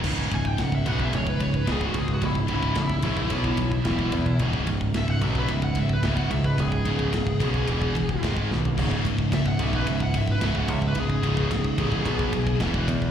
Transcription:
<<
  \new Staff \with { instrumentName = "Lead electric guitar" } { \time 4/4 \key cis \minor \tempo 4 = 110 r8 gis''16 g''16 fis''16 e''16 fis''16 e''16 cis''16 b'16 cis''16 b'16 gis'16 fis'16 gis'16 fis'16 | e'16 r16 e'8 e'2. | r4 e''16 fis''16 e''16 b'16 e''16 fis''16 e''16 b'16 e''16 fis''16 e''16 b'16 | gis'2. r4 |
r4 e''16 fis''16 e''16 b'16 e''16 fis''16 e''16 b'16 e''16 fis''16 e''16 b'16 | gis'2. r4 | }
  \new Staff \with { instrumentName = "Distorted electric guitar" } { \clef bass \time 4/4 \key cis \minor r1 | r1 | r1 | r1 |
<cis, gis, cis>2.~ <cis, gis, cis>8 <cis, gis, cis>8 | <cis, gis, cis>2 <b, fis b>4 <e, b, e>4 | }
  \new Staff \with { instrumentName = "Distorted electric guitar" } { \clef bass \time 4/4 \key cis \minor <cis, gis, cis>8 <cis, gis,>8 <cis, gis,>8 <cis, gis, cis>8 <cis, gis,>8 <cis, gis,>8 <cis, gis, cis>8 <cis, gis,>8 | <cis, gis,>8 <cis, gis, cis>8 <cis, gis,>8 <cis, gis, cis>8 <b, fis b>8 <b, fis>8 <e, b, e>8 <e, b,>8 | <cis, gis, cis>8 <cis, gis,>8 <cis, gis,>8 <cis, gis, cis>8 <cis, gis,>8 <cis, gis,>8 <cis, gis, cis>8 <cis, gis,>8 | <cis, gis,>8 <cis, gis, cis>8 <cis, gis,>8 <cis, gis, cis>8 <e, b, e>8 <e, b,>8 <gis, dis gis>8 <gis, dis>8 |
<cis, gis, cis>8 <cis, gis,>8 <cis, gis,>8 <cis, gis, cis>8 <cis, gis,>8 <cis, gis,>8 <cis, gis, cis>8 <cis, gis,>8 | <cis, gis,>8 <cis, gis, cis>8 <cis, gis,>8 <cis, gis, cis>8 <b, fis b>8 <b, fis>8 <e, b, e>8 <e, b,>8 | }
  \new Staff \with { instrumentName = "Distorted electric guitar" } { \clef bass \time 4/4 \key cis \minor <cis, gis, cis>8 <cis, gis,>8 <cis, gis,>8 <cis, gis, cis>8 <cis, gis,>8 <cis, gis,>8 <cis, gis, cis>8 <cis, gis,>8 | <cis, gis,>8 <cis, gis, cis>8 <cis, gis,>8 <cis, gis, cis>8 <b, fis b>8 <b, fis>8 <e, b, e>8 <e, b,>8 | <cis, gis, cis>8 <cis, gis,>8 <cis, gis,>8 <cis, gis, cis>8 <cis, gis,>8 <cis, gis,>8 <cis, gis, cis>8 <cis, gis,>8 | <cis, gis,>8 <cis, gis, cis>8 <cis, gis,>8 <cis, gis, cis>8 <e, b, e>8 <e, b,>8 <gis, dis gis>8 <gis, dis>8 |
<cis, gis, cis>8 <cis, gis,>8 <cis, gis,>8 <cis, gis, cis>8 <cis, gis,>8 <cis, gis,>8 <cis, gis, cis>8 <cis, gis,>8 | <cis, gis,>8 <cis, gis, cis>8 <cis, gis,>8 <cis, gis, cis>8 <b, fis b>8 <b, fis>8 <e, b, e>8 <e, b,>8 | }
  \new Staff \with { instrumentName = "Picked electric bass" } { \clef bass \time 4/4 \key cis \minor cis,,8 cis,,8 cis,,8 b,,8 cis,,4 cis,,8 cis,8 | cis,,8 cis,,8 cis,,8 ais,,8 b,,4 e,,8 e,8 | cis,,8 cis,,8 cis,,8 b,,8 cis,,4 cis,,8 cis,8 | cis,,8 cis,,8 cis,,8 b,,8 e,,4 gis,,8 b,,8 |
cis,,8 cis,,8 cis,,8 b,,8 cis,,4 cis,,8 cis,8 | cis,,8 cis,,8 cis,,8 a,,8 b,,4 e,,8 e,8 | }
  \new DrumStaff \with { instrumentName = "Drums" } \drummode { \time 4/4 <cymc bd>16 bd16 <bd cymr>16 bd16 <bd cymr sn>16 bd16 <bd cymr>16 bd16 <bd cymr>16 bd16 <bd cymr>16 bd16 <bd cymr sn>16 bd16 <bd cymr>16 bd16 | <bd cymr>16 bd16 <bd cymr>16 bd16 <bd cymr sn>16 bd16 <bd cymr>16 bd16 <bd cymr>16 bd16 <bd cymr>16 bd16 <bd cymr sn>16 bd16 <bd cymr>16 bd16 | <bd cymr>16 bd16 <bd cymr>16 bd16 <bd cymr sn>16 bd16 <bd cymr>16 bd16 <bd cymr>16 bd16 <bd cymr>16 bd16 <bd cymr sn>16 bd16 <bd cymr>16 bd16 | <bd cymr>16 bd16 <bd cymr>16 bd16 <bd cymr sn>16 bd16 <bd cymr>16 bd16 <bd cymr>16 bd16 <bd cymr>16 bd16 <bd cymr sn>16 bd16 sn16 tomfh16 |
<cymc bd>16 bd16 <bd cymr>16 bd16 <bd cymr sn>16 bd16 <bd cymr>16 bd16 <bd cymr>16 bd16 <bd cymr>16 bd16 <bd cymr sn>16 bd16 <bd cymr>16 bd16 | <bd cymr>16 bd16 <bd cymr>16 bd16 <bd cymr sn>16 bd16 <bd cymr>16 bd16 <bd cymr>16 bd16 <bd cymr>16 bd16 <bd cymr sn>16 bd16 <bd cymr>16 bd16 | }
>>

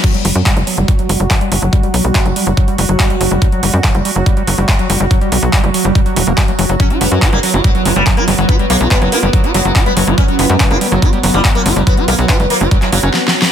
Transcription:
<<
  \new Staff \with { instrumentName = "Ambient pad" } { \time 4/4 \tempo 4 = 142 <fis fis'>1~ | <fis fis'>1~ | <fis fis'>1~ | <fis fis'>1 |
b1~ | b1~ | b1~ | b1 | }
  \new Staff \with { instrumentName = "Acid bass" } { \clef bass \time 4/4 fis16 g16 g16 fis16 g16 g16 fis16 g16 g16 fis16 g16 g16 fis16 g16 g16 fis16 | g16 g16 fis16 g16 r16 fis16 g16 g16 fis16 g16 g16 fis16 g16 g16 fis16 g16 | g16 fis16 g16 g16 fis16 g16 g16 fis16 g16 g16 fis16 g16 g16 fis16 g16 g16 | fis16 g16 g16 fis16 g16 g16 fis16 g16 g16 fis16 fis16 ais16 g16 fis16 fis16 fis16 |
fis16 fis'16 g16 fis16 fis'16 g16 fis16 fis'16 g16 fis16 fis'16 g16 fis16 fis'16 g16 fis16 | fis'16 g16 fis16 fis'16 g16 fis16 fis'16 g16 fis16 fis'16 g16 fis16 fis'16 g16 fis16 fis'16 | g16 fis16 fis'16 g16 fis16 fis'16 g16 fis16 fis'16 g16 fis16 fis'16 g16 fis16 fis'16 g16 | fis16 fis'16 g16 fis16 fis'16 g16 fis16 fis'16 g16 fis16 ais16 cis'16 r4 | }
  \new Staff \with { instrumentName = "Sitar" } { \clef bass \time 4/4 r1 | r1 | r1 | r1 |
cis'16 fis16 b16 fis16 fis16 ais16 fis16 fis16 fis16 fis16 fis16 g16 fis16 ais16 fis16 fis16 | b16 fis16 ais16 fis16 b16 fis16 ais16 fis16 fis16 fis16 fis16 fis16 fis16 b16 fis16 fis16 | cis'16 fis16 b16 fis16 fis16 ais16 fis16 fis16 fis16 fis16 fis16 g16 r16 ais16 fis16 fis16 | b16 fis16 ais16 fis16 b16 fis16 ais16 fis16 fis16 fis16 fis16 fis16 r4 | }
  \new Staff \with { instrumentName = "Analog synth bass" } { \clef bass \time 4/4 r8 fis,,16 fis,16 r16 fis,,16 r16 fis,,16 r8 fis,,16 fis,,16 r8 fis,,16 fis,,16 | r8 b,,16 b,,16 r16 fis,,16 r16 fis,,16 r8 fis,,16 fis,,16 r8 fis,,16 fis,,16 | r8 fis,,16 fis,16 r16 fis,,16 r16 fis,,16 r8 fis,,16 fis,,16 r8 fis,,16 fis,,16 | r8 b,,16 b,,16 r16 fis,,16 r16 fis,,16 r8 e,,16 e,,16 r8 fis,,16 fis,,16 |
r8 fis,,16 fis,16 r16 fis,,16 r16 fis,,16 r8 fis,,16 fis,,16 r8 fis,,16 fis,,16 | r8 b,,16 b,,16 r16 fis,,16 r16 fis,,16 r8 fis,,16 fis,,16 r8 fis,,16 fis,,16 | r8 fis,,16 fis,16 r16 fis,,16 r16 fis,,16 r8 fis,,16 fis,,16 r8 fis,,16 fis,,16 | r8 b,,16 b,,16 r16 fis,,16 r16 fis,,16 r8 fis,,16 fis,,16 r4 | }
  \new DrumStaff \with { instrumentName = "Drums" } \drummode { \time 4/4 <cymc hh bd>16 hh16 hho16 hh16 <hc hh bd>16 hh16 hho16 hh16 <hh bd>16 hh16 hho16 hh16 <hc hh bd>16 hh16 hho8 | <hh bd>16 hh16 hho16 hh16 <hc hh bd>16 hh16 hho16 hh16 <hh bd>16 hh16 hho16 hh16 <hc hh bd>16 hh16 hho16 hh16 | <hh bd>16 hh16 hho8 <hc hh bd>16 hh16 hho8 <hh bd>16 hh16 hho16 hh16 <hc hh bd>16 hh16 hho16 hh16 | <hh bd>16 hh16 hho16 hh16 <hc hh bd>16 hh16 hho8 <hh bd>16 hh16 hho8 <hc hh bd>16 hh16 hho16 hh16 |
<hh bd>16 hh16 hho16 hh16 <hc hh bd>16 hh16 hho16 hh16 <hh bd>16 hh16 hho16 hh16 <hc hh bd>16 hh16 hho16 hh16 | <hh bd>16 hh16 hho16 hh16 <hc hh bd>16 hh16 hho16 hh16 <hh bd>16 hh16 hho16 hh16 <hc hh bd>16 hh16 hho16 hh16 | <hh bd>16 hh16 hho8 <hc hh bd>16 hh16 hho16 hh16 <hh bd>16 hh16 hho16 hh16 <hc hh bd>16 hh16 hho16 hh16 | <hh bd>16 hh16 hho16 hh16 <hc hh bd>16 hh16 hho16 hh16 <hh bd>16 <hc hh>16 hho16 hh16 \tuplet 3/2 { sn8 sn8 sn8 } | }
>>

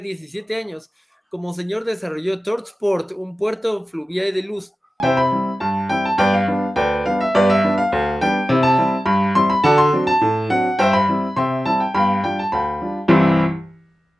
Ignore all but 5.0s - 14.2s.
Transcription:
<<
  \new Staff \with { instrumentName = "Upright piano" } { \time 2/4 \key c \major \tempo 4 = 104 <c'' e'' g''>16 b''8. a''8 g''16 a''16 | <b' d'' g''>16 f''8. <b' d'' g''>8 f''16 e''16 | <g' b' d''>16 e''8 f''8. g''8 | r16 a''8. b''8 c'''16 b''16 |
<d'' fis'' a''>16 c'''8 a''8. fis''8 | <c'' e'' g''>16 b''8. <e'' g'' c'''>8 a''16 g''16 | <f'' g'' b''>8 g''16 a''16 <f'' g'' b''>4 | <c, g, e g c' e' c'''>8 r4. | }
  \new Staff \with { instrumentName = "Upright piano" } { \time 2/4 \key c \major <c e'>8 <g c' e'>8 g,8 <g c' e'>8 | <g, b>8 <g b d'>8 d,8 <g b d'>8 | <g, b>8 <g b d'>8 d,8 <g b d'>8 | <c e'>8 <g c' e'>8 g,8 <g c' e'>8 |
<d fis'>8 <fis c' d'>8 a,8 <fis c' d'>8 | g,8 <g c' e'>8 c8 <g c' e'>8 | <g, b>8 <g d' f'>8 d,8 <g d' f'>8 | r2 | }
>>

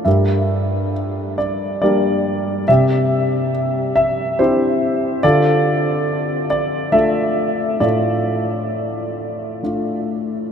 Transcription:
<<
  \new Staff \with { instrumentName = "Grand piano" } { \time 3/4 \key d \minor \tempo 4 = 70 << { e''4 r8 d''8 d''4 | e''4 r8 e''8 c''4 | d''4. d''8 e''4 | d''2 r4 | } \\ { <g' bes'>4. r8 <g' bes'>4 | g'4. r8 g'4 | <f' a'>4. r8 a'4 | <f' a'>2 r4 | } >> }
  \new Staff \with { instrumentName = "Grand piano" } { \time 3/4 \key d \minor g,2 <g bes d'>4 | c2 <c' d' e'>4 | d2 <a d' f'>4 | a,2 <a d' f'>4 | }
>>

